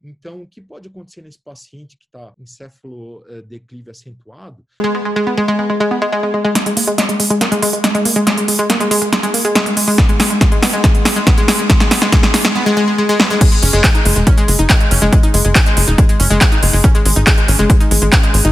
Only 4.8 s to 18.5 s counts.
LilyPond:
<<
  \new Staff \with { instrumentName = "Synth arpeggio sound" } { \clef bass \time 4/4 \key fis \mixolydian \tempo 4 = 140 gis16 gis16 gis16 gis16 b16 gis16 gis16 gis16 gis16 gis16 b16 gis16 gis16 gis16 gis16 gis16 | gis16 gis16 ais16 gis16 gis16 gis16 gis16 gis16 ais16 gis16 gis16 gis16 gis16 gis16 ais16 gis16 | gis16 gis16 gis16 gis16 ais16 gis16 gis16 gis16 gis16 gis16 ais16 gis16 gis16 gis16 gis16 gis16 | b16 gis16 gis16 gis16 gis16 gis16 b16 gis16 gis16 gis16 gis16 gis16 b16 gis16 gis16 gis16 |
gis16 gis16 b16 gis16 gis16 gis16 gis16 gis16 b16 gis16 gis16 gis16 gis16 gis16 b16 gis16 | gis16 gis16 cis'16 gis16 r16 dis'16 gis16 gis16 cis'16 gis16 gis16 dis'16 gis16 gis16 cis'16 gis16 | gis16 dis'16 gis16 gis16 cis'16 gis16 gis16 dis'16 gis16 gis16 cis'16 gis16 gis16 dis'16 gis16 gis16 | cis'16 gis16 gis16 dis'16 gis16 gis16 cis'16 gis16 gis16 dis'16 gis16 gis16 cis'16 gis16 gis16 dis'16 | }
  \new Staff \with { instrumentName = "Analog synth bass" } { \clef bass \time 4/4 \key fis \mixolydian r1 | r1 | r1 | r1 |
r1 | r8 fis,,16 fis,,16 r8 fis,,16 e,,16 r8 fis,,16 fis,,16 r8 fis,,16 fis,,16 | r8 fis,,16 fis,,16 r8 fis,,16 e,,16 r8 fis,,16 fis,,16 r8 fis,,16 fis,,16 | r8 gis,,16 gis,,16 r8 gis,,16 fis,,16 r8 gis,,16 gis,,16 r8 gis,,16 gis,,16 | }
  \new DrumStaff \with { instrumentName = "Drums" } \drummode { \time 4/4 r4 r4 r4 r4 | <hh sn>16 hh16 hho16 hh16 <hh sn>16 hh16 hho16 hh16 <hh sn>16 hh16 hho16 hh16 <hh sn>16 hh16 hho16 hh16 | <hh sn>16 hh16 hho16 hh16 <hh sn>16 hh16 hho16 hh16 <hh sn>16 hh16 hho16 hh16 <hh sn>16 hh16 hho16 hho16 | <hh bd sn>16 hh16 <hho sn>16 hh16 <hh bd sn>16 hh16 <hho sn>16 hh16 <hh bd sn>16 hh16 <hho sn>16 hh16 <hh bd sn>16 hh16 <hho sn>16 hh16 |
<hh bd sn>16 <hh sn>16 <hho sn>16 <hh sn>16 <hh bd sn>16 <hh sn>16 <hho sn>16 <hh sn>16 r4 r8 sn8 | <cymc hh bd>16 hh16 hho16 hh16 <hc hh bd>16 hh16 hho16 hh16 <hh bd>16 hh16 hho16 hh16 <hc hh bd>16 hh16 hho16 hh16 | <hh bd>16 hh16 hho16 hh16 <hc hh bd>16 hh16 hho16 hh16 <hh bd>16 hh16 hho16 hh16 <hc hh bd>16 hh16 hho16 hho16 | <hh bd>16 hh16 hho16 hh16 <hc hh bd>16 hh16 hho16 hh16 <hh bd>16 hh16 hho16 hh16 <hc hh bd>16 hh16 hho16 hh16 | }
>>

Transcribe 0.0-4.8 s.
Então, o que pode acontecer nesse paciente que está encéfalo eh, acentuado?